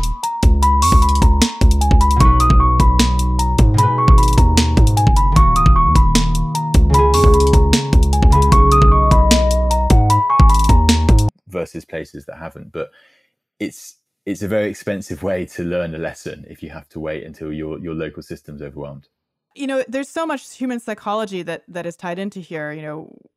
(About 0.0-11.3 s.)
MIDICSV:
0, 0, Header, 1, 6, 480
1, 0, Start_track
1, 0, Tempo, 394737
1, 761, Time_signature, 4, 2, 24, 8
1, 13727, End_track
2, 0, Start_track
2, 0, Title_t, "Celesta"
2, 0, Program_c, 0, 8
2, 0, Note_on_c, 0, 83, 76
2, 238, Note_off_c, 0, 83, 0
2, 282, Note_on_c, 0, 82, 78
2, 481, Note_off_c, 0, 82, 0
2, 760, Note_on_c, 0, 83, 105
2, 960, Note_off_c, 0, 83, 0
2, 1001, Note_on_c, 0, 85, 90
2, 1200, Note_off_c, 0, 85, 0
2, 1241, Note_on_c, 0, 83, 77
2, 1440, Note_off_c, 0, 83, 0
2, 1482, Note_on_c, 0, 82, 78
2, 2158, Note_off_c, 0, 82, 0
2, 2201, Note_on_c, 0, 80, 76
2, 2400, Note_off_c, 0, 80, 0
2, 2441, Note_on_c, 0, 83, 89
2, 2640, Note_off_c, 0, 83, 0
2, 2681, Note_on_c, 0, 85, 99
2, 2880, Note_off_c, 0, 85, 0
2, 2921, Note_on_c, 0, 87, 90
2, 3120, Note_off_c, 0, 87, 0
2, 3162, Note_on_c, 0, 85, 87
2, 3360, Note_off_c, 0, 85, 0
2, 3402, Note_on_c, 0, 83, 85
2, 4079, Note_off_c, 0, 83, 0
2, 4121, Note_on_c, 0, 82, 81
2, 4320, Note_off_c, 0, 82, 0
2, 4602, Note_on_c, 0, 83, 95
2, 4801, Note_off_c, 0, 83, 0
2, 4842, Note_on_c, 0, 85, 87
2, 5040, Note_off_c, 0, 85, 0
2, 5081, Note_on_c, 0, 83, 82
2, 5280, Note_off_c, 0, 83, 0
2, 5321, Note_on_c, 0, 82, 79
2, 5998, Note_off_c, 0, 82, 0
2, 6041, Note_on_c, 0, 80, 86
2, 6240, Note_off_c, 0, 80, 0
2, 6282, Note_on_c, 0, 83, 83
2, 6480, Note_off_c, 0, 83, 0
2, 6521, Note_on_c, 0, 85, 106
2, 6720, Note_off_c, 0, 85, 0
2, 6763, Note_on_c, 0, 87, 89
2, 6961, Note_off_c, 0, 87, 0
2, 7002, Note_on_c, 0, 85, 90
2, 7200, Note_off_c, 0, 85, 0
2, 7241, Note_on_c, 0, 83, 74
2, 7918, Note_off_c, 0, 83, 0
2, 7962, Note_on_c, 0, 82, 79
2, 8160, Note_off_c, 0, 82, 0
2, 8442, Note_on_c, 0, 83, 106
2, 8641, Note_off_c, 0, 83, 0
2, 8683, Note_on_c, 0, 85, 92
2, 8881, Note_off_c, 0, 85, 0
2, 8924, Note_on_c, 0, 83, 79
2, 9122, Note_off_c, 0, 83, 0
2, 9163, Note_on_c, 0, 82, 76
2, 9839, Note_off_c, 0, 82, 0
2, 9884, Note_on_c, 0, 80, 76
2, 10081, Note_off_c, 0, 80, 0
2, 10123, Note_on_c, 0, 83, 89
2, 10321, Note_off_c, 0, 83, 0
2, 10362, Note_on_c, 0, 85, 103
2, 10561, Note_off_c, 0, 85, 0
2, 10601, Note_on_c, 0, 87, 95
2, 10800, Note_off_c, 0, 87, 0
2, 10841, Note_on_c, 0, 85, 92
2, 11040, Note_off_c, 0, 85, 0
2, 11083, Note_on_c, 0, 83, 86
2, 11759, Note_off_c, 0, 83, 0
2, 11802, Note_on_c, 0, 82, 81
2, 12000, Note_off_c, 0, 82, 0
2, 12280, Note_on_c, 0, 83, 102
2, 12479, Note_off_c, 0, 83, 0
2, 12521, Note_on_c, 0, 85, 89
2, 12720, Note_off_c, 0, 85, 0
2, 12761, Note_on_c, 0, 83, 83
2, 12960, Note_off_c, 0, 83, 0
2, 13000, Note_on_c, 0, 82, 84
2, 13678, Note_off_c, 0, 82, 0
2, 13727, End_track
3, 0, Start_track
3, 0, Title_t, "Soft synth lead"
3, 0, Program_c, 1, 80
3, 10839, Note_on_c, 1, 75, 91
3, 11992, Note_off_c, 1, 75, 0
3, 12043, Note_on_c, 1, 78, 76
3, 12270, Note_off_c, 1, 78, 0
3, 12521, Note_on_c, 1, 80, 83
3, 12749, Note_off_c, 1, 80, 0
3, 13727, End_track
4, 0, Start_track
4, 0, Title_t, "Harp"
4, 0, Program_c, 2, 46
4, 2629, Note_on_c, 2, 47, 67
4, 2665, Note_on_c, 2, 54, 62
4, 2701, Note_on_c, 2, 63, 65
4, 2736, Note_on_c, 2, 71, 79
4, 4533, Note_off_c, 2, 47, 0
4, 4548, Note_on_c, 2, 47, 66
4, 4583, Note_on_c, 2, 56, 64
4, 4613, Note_off_c, 2, 63, 0
4, 4618, Note_on_c, 2, 63, 64
4, 4649, Note_off_c, 2, 71, 0
4, 4654, Note_on_c, 2, 71, 76
4, 4662, Note_off_c, 2, 54, 0
4, 6469, Note_on_c, 2, 51, 67
4, 6505, Note_on_c, 2, 58, 59
4, 6540, Note_on_c, 2, 66, 60
4, 6578, Note_off_c, 2, 71, 0
4, 6582, Note_off_c, 2, 47, 0
4, 6582, Note_off_c, 2, 56, 0
4, 7906, Note_off_c, 2, 63, 0
4, 8386, Note_on_c, 2, 49, 61
4, 8422, Note_on_c, 2, 56, 60
4, 8457, Note_on_c, 2, 65, 62
4, 8493, Note_on_c, 2, 68, 84
4, 8502, Note_off_c, 2, 51, 0
4, 8530, Note_off_c, 2, 66, 0
4, 10081, Note_off_c, 2, 49, 0
4, 10095, Note_on_c, 2, 49, 54
4, 10098, Note_off_c, 2, 56, 0
4, 10113, Note_on_c, 2, 56, 47
4, 10126, Note_off_c, 2, 65, 0
4, 10130, Note_on_c, 2, 65, 46
4, 10144, Note_off_c, 2, 68, 0
4, 10148, Note_on_c, 2, 68, 54
4, 10366, Note_off_c, 2, 65, 0
4, 10375, Note_off_c, 2, 68, 0
4, 10415, Note_off_c, 2, 58, 0
4, 10422, Note_off_c, 2, 49, 0
4, 10422, Note_off_c, 2, 56, 0
4, 13727, End_track
5, 0, Start_track
5, 0, Title_t, "808-style bass"
5, 0, Program_c, 3, 38
5, 0, Note_on_c, 3, 27, 101
5, 138, Note_off_c, 3, 27, 0
5, 523, Note_on_c, 3, 37, 108
5, 1001, Note_on_c, 3, 41, 98
5, 1020, Note_off_c, 3, 37, 0
5, 1115, Note_off_c, 3, 41, 0
5, 1122, Note_on_c, 3, 37, 101
5, 1467, Note_off_c, 3, 37, 0
5, 1482, Note_on_c, 3, 37, 104
5, 1712, Note_off_c, 3, 37, 0
5, 1962, Note_on_c, 3, 37, 104
5, 2307, Note_off_c, 3, 37, 0
5, 2323, Note_on_c, 3, 37, 103
5, 2668, Note_off_c, 3, 37, 0
5, 2682, Note_on_c, 3, 35, 113
5, 3027, Note_off_c, 3, 35, 0
5, 3042, Note_on_c, 3, 35, 97
5, 3388, Note_off_c, 3, 35, 0
5, 3402, Note_on_c, 3, 35, 105
5, 4323, Note_off_c, 3, 35, 0
5, 4363, Note_on_c, 3, 44, 103
5, 4708, Note_off_c, 3, 44, 0
5, 4962, Note_on_c, 3, 32, 99
5, 5307, Note_off_c, 3, 32, 0
5, 5321, Note_on_c, 3, 39, 102
5, 5782, Note_off_c, 3, 39, 0
5, 5803, Note_on_c, 3, 44, 107
5, 6148, Note_off_c, 3, 44, 0
5, 6163, Note_on_c, 3, 30, 108
5, 6508, Note_off_c, 3, 30, 0
5, 6522, Note_on_c, 3, 27, 105
5, 6762, Note_on_c, 3, 25, 99
5, 6780, Note_off_c, 3, 27, 0
5, 6876, Note_off_c, 3, 25, 0
5, 6882, Note_on_c, 3, 27, 104
5, 7120, Note_on_c, 3, 39, 100
5, 7139, Note_off_c, 3, 27, 0
5, 7235, Note_off_c, 3, 39, 0
5, 7241, Note_on_c, 3, 27, 106
5, 7817, Note_off_c, 3, 27, 0
5, 8203, Note_on_c, 3, 37, 106
5, 8682, Note_on_c, 3, 41, 103
5, 8700, Note_off_c, 3, 37, 0
5, 8796, Note_off_c, 3, 41, 0
5, 8801, Note_on_c, 3, 37, 98
5, 9147, Note_off_c, 3, 37, 0
5, 9162, Note_on_c, 3, 37, 103
5, 9392, Note_off_c, 3, 37, 0
5, 9642, Note_on_c, 3, 37, 105
5, 9987, Note_off_c, 3, 37, 0
5, 10002, Note_on_c, 3, 37, 108
5, 10347, Note_off_c, 3, 37, 0
5, 10362, Note_on_c, 3, 35, 115
5, 10707, Note_off_c, 3, 35, 0
5, 10721, Note_on_c, 3, 35, 98
5, 11067, Note_off_c, 3, 35, 0
5, 11082, Note_on_c, 3, 35, 104
5, 12003, Note_off_c, 3, 35, 0
5, 12043, Note_on_c, 3, 44, 107
5, 12388, Note_off_c, 3, 44, 0
5, 12642, Note_on_c, 3, 32, 104
5, 12987, Note_off_c, 3, 32, 0
5, 13001, Note_on_c, 3, 39, 107
5, 13462, Note_off_c, 3, 39, 0
5, 13482, Note_on_c, 3, 44, 106
5, 13727, Note_off_c, 3, 44, 0
5, 13727, End_track
6, 0, Start_track
6, 0, Title_t, "Drums"
6, 42, Note_on_c, 9, 42, 77
6, 164, Note_off_c, 9, 42, 0
6, 287, Note_on_c, 9, 42, 79
6, 408, Note_off_c, 9, 42, 0
6, 519, Note_on_c, 9, 42, 80
6, 523, Note_on_c, 9, 36, 88
6, 640, Note_off_c, 9, 42, 0
6, 644, Note_off_c, 9, 36, 0
6, 762, Note_on_c, 9, 42, 83
6, 883, Note_off_c, 9, 42, 0
6, 999, Note_on_c, 9, 46, 81
6, 1121, Note_off_c, 9, 46, 0
6, 1122, Note_on_c, 9, 36, 95
6, 1242, Note_on_c, 9, 42, 69
6, 1244, Note_off_c, 9, 36, 0
6, 1322, Note_off_c, 9, 42, 0
6, 1322, Note_on_c, 9, 42, 57
6, 1402, Note_off_c, 9, 42, 0
6, 1402, Note_on_c, 9, 42, 43
6, 1482, Note_on_c, 9, 36, 88
6, 1485, Note_off_c, 9, 42, 0
6, 1485, Note_on_c, 9, 42, 72
6, 1603, Note_off_c, 9, 36, 0
6, 1606, Note_off_c, 9, 42, 0
6, 1722, Note_on_c, 9, 38, 119
6, 1730, Note_on_c, 9, 42, 82
6, 1844, Note_off_c, 9, 38, 0
6, 1851, Note_off_c, 9, 42, 0
6, 1962, Note_on_c, 9, 36, 97
6, 1962, Note_on_c, 9, 42, 48
6, 2081, Note_off_c, 9, 42, 0
6, 2081, Note_on_c, 9, 42, 77
6, 2084, Note_off_c, 9, 36, 0
6, 2203, Note_off_c, 9, 42, 0
6, 2206, Note_on_c, 9, 42, 83
6, 2323, Note_on_c, 9, 36, 97
6, 2328, Note_off_c, 9, 42, 0
6, 2442, Note_on_c, 9, 42, 65
6, 2444, Note_off_c, 9, 36, 0
6, 2562, Note_off_c, 9, 42, 0
6, 2562, Note_on_c, 9, 42, 67
6, 2681, Note_off_c, 9, 42, 0
6, 2681, Note_on_c, 9, 42, 82
6, 2682, Note_on_c, 9, 36, 114
6, 2802, Note_off_c, 9, 42, 0
6, 2804, Note_off_c, 9, 36, 0
6, 2919, Note_on_c, 9, 42, 80
6, 3040, Note_off_c, 9, 42, 0
6, 3042, Note_on_c, 9, 36, 98
6, 3164, Note_off_c, 9, 36, 0
6, 3402, Note_on_c, 9, 36, 87
6, 3404, Note_on_c, 9, 42, 72
6, 3523, Note_off_c, 9, 36, 0
6, 3525, Note_off_c, 9, 42, 0
6, 3642, Note_on_c, 9, 38, 116
6, 3649, Note_on_c, 9, 42, 81
6, 3763, Note_off_c, 9, 38, 0
6, 3771, Note_off_c, 9, 42, 0
6, 3881, Note_on_c, 9, 42, 76
6, 4003, Note_off_c, 9, 42, 0
6, 4126, Note_on_c, 9, 42, 83
6, 4247, Note_off_c, 9, 42, 0
6, 4359, Note_on_c, 9, 42, 81
6, 4363, Note_on_c, 9, 36, 90
6, 4480, Note_off_c, 9, 42, 0
6, 4484, Note_off_c, 9, 36, 0
6, 4601, Note_on_c, 9, 42, 80
6, 4723, Note_off_c, 9, 42, 0
6, 4962, Note_on_c, 9, 36, 96
6, 5083, Note_on_c, 9, 42, 58
6, 5084, Note_off_c, 9, 36, 0
6, 5142, Note_off_c, 9, 42, 0
6, 5142, Note_on_c, 9, 42, 59
6, 5203, Note_off_c, 9, 42, 0
6, 5203, Note_on_c, 9, 42, 62
6, 5263, Note_off_c, 9, 42, 0
6, 5263, Note_on_c, 9, 42, 60
6, 5322, Note_on_c, 9, 36, 87
6, 5325, Note_off_c, 9, 42, 0
6, 5325, Note_on_c, 9, 42, 72
6, 5444, Note_off_c, 9, 36, 0
6, 5447, Note_off_c, 9, 42, 0
6, 5562, Note_on_c, 9, 38, 111
6, 5570, Note_on_c, 9, 42, 83
6, 5684, Note_off_c, 9, 38, 0
6, 5692, Note_off_c, 9, 42, 0
6, 5803, Note_on_c, 9, 36, 97
6, 5803, Note_on_c, 9, 42, 46
6, 5922, Note_off_c, 9, 42, 0
6, 5922, Note_on_c, 9, 42, 82
6, 5924, Note_off_c, 9, 36, 0
6, 6044, Note_off_c, 9, 42, 0
6, 6046, Note_on_c, 9, 42, 85
6, 6163, Note_on_c, 9, 36, 98
6, 6168, Note_off_c, 9, 42, 0
6, 6280, Note_on_c, 9, 42, 77
6, 6284, Note_off_c, 9, 36, 0
6, 6401, Note_off_c, 9, 42, 0
6, 6521, Note_on_c, 9, 42, 83
6, 6522, Note_on_c, 9, 36, 110
6, 6643, Note_off_c, 9, 42, 0
6, 6644, Note_off_c, 9, 36, 0
6, 6760, Note_on_c, 9, 42, 80
6, 6881, Note_off_c, 9, 42, 0
6, 6882, Note_on_c, 9, 36, 101
6, 7004, Note_off_c, 9, 36, 0
6, 7241, Note_on_c, 9, 36, 88
6, 7244, Note_on_c, 9, 42, 71
6, 7363, Note_off_c, 9, 36, 0
6, 7365, Note_off_c, 9, 42, 0
6, 7481, Note_on_c, 9, 38, 116
6, 7488, Note_on_c, 9, 42, 81
6, 7602, Note_off_c, 9, 38, 0
6, 7610, Note_off_c, 9, 42, 0
6, 7721, Note_on_c, 9, 42, 78
6, 7842, Note_off_c, 9, 42, 0
6, 7965, Note_on_c, 9, 42, 80
6, 8087, Note_off_c, 9, 42, 0
6, 8198, Note_on_c, 9, 42, 83
6, 8202, Note_on_c, 9, 36, 92
6, 8320, Note_off_c, 9, 42, 0
6, 8324, Note_off_c, 9, 36, 0
6, 8441, Note_on_c, 9, 42, 83
6, 8562, Note_off_c, 9, 42, 0
6, 8679, Note_on_c, 9, 46, 76
6, 8800, Note_off_c, 9, 46, 0
6, 8802, Note_on_c, 9, 36, 96
6, 8922, Note_on_c, 9, 42, 72
6, 8923, Note_off_c, 9, 36, 0
6, 9001, Note_off_c, 9, 42, 0
6, 9001, Note_on_c, 9, 42, 58
6, 9081, Note_off_c, 9, 42, 0
6, 9081, Note_on_c, 9, 42, 43
6, 9161, Note_on_c, 9, 36, 85
6, 9164, Note_off_c, 9, 42, 0
6, 9164, Note_on_c, 9, 42, 70
6, 9283, Note_off_c, 9, 36, 0
6, 9285, Note_off_c, 9, 42, 0
6, 9401, Note_on_c, 9, 38, 118
6, 9409, Note_on_c, 9, 42, 83
6, 9523, Note_off_c, 9, 38, 0
6, 9531, Note_off_c, 9, 42, 0
6, 9641, Note_on_c, 9, 42, 49
6, 9642, Note_on_c, 9, 36, 95
6, 9762, Note_off_c, 9, 42, 0
6, 9762, Note_on_c, 9, 42, 77
6, 9763, Note_off_c, 9, 36, 0
6, 9883, Note_off_c, 9, 42, 0
6, 9885, Note_on_c, 9, 42, 85
6, 10002, Note_on_c, 9, 36, 97
6, 10006, Note_off_c, 9, 42, 0
6, 10121, Note_on_c, 9, 42, 67
6, 10124, Note_off_c, 9, 36, 0
6, 10241, Note_off_c, 9, 42, 0
6, 10241, Note_on_c, 9, 42, 67
6, 10361, Note_off_c, 9, 42, 0
6, 10361, Note_on_c, 9, 42, 82
6, 10362, Note_on_c, 9, 36, 115
6, 10482, Note_off_c, 9, 42, 0
6, 10483, Note_off_c, 9, 36, 0
6, 10599, Note_on_c, 9, 42, 82
6, 10720, Note_off_c, 9, 42, 0
6, 10722, Note_on_c, 9, 36, 102
6, 10843, Note_off_c, 9, 36, 0
6, 11081, Note_on_c, 9, 36, 92
6, 11085, Note_on_c, 9, 42, 70
6, 11203, Note_off_c, 9, 36, 0
6, 11206, Note_off_c, 9, 42, 0
6, 11321, Note_on_c, 9, 38, 120
6, 11329, Note_on_c, 9, 42, 86
6, 11443, Note_off_c, 9, 38, 0
6, 11450, Note_off_c, 9, 42, 0
6, 11562, Note_on_c, 9, 42, 78
6, 11683, Note_off_c, 9, 42, 0
6, 11806, Note_on_c, 9, 42, 85
6, 11928, Note_off_c, 9, 42, 0
6, 12039, Note_on_c, 9, 42, 84
6, 12043, Note_on_c, 9, 36, 93
6, 12160, Note_off_c, 9, 42, 0
6, 12164, Note_off_c, 9, 36, 0
6, 12281, Note_on_c, 9, 42, 83
6, 12403, Note_off_c, 9, 42, 0
6, 12642, Note_on_c, 9, 36, 100
6, 12762, Note_on_c, 9, 42, 59
6, 12763, Note_off_c, 9, 36, 0
6, 12821, Note_off_c, 9, 42, 0
6, 12821, Note_on_c, 9, 42, 61
6, 12882, Note_off_c, 9, 42, 0
6, 12882, Note_on_c, 9, 42, 62
6, 12941, Note_off_c, 9, 42, 0
6, 12941, Note_on_c, 9, 42, 62
6, 13001, Note_on_c, 9, 36, 90
6, 13003, Note_off_c, 9, 42, 0
6, 13003, Note_on_c, 9, 42, 74
6, 13123, Note_off_c, 9, 36, 0
6, 13125, Note_off_c, 9, 42, 0
6, 13241, Note_on_c, 9, 38, 114
6, 13249, Note_on_c, 9, 42, 84
6, 13363, Note_off_c, 9, 38, 0
6, 13370, Note_off_c, 9, 42, 0
6, 13482, Note_on_c, 9, 36, 97
6, 13482, Note_on_c, 9, 42, 50
6, 13602, Note_off_c, 9, 42, 0
6, 13602, Note_on_c, 9, 42, 82
6, 13603, Note_off_c, 9, 36, 0
6, 13724, Note_off_c, 9, 42, 0
6, 13727, End_track
0, 0, End_of_file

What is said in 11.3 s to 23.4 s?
versus places that haven't. But it's it's a very expensive way to learn a lesson if you have to wait until your your local system's overwhelmed you know there's so much human psychology that that is tied into here you know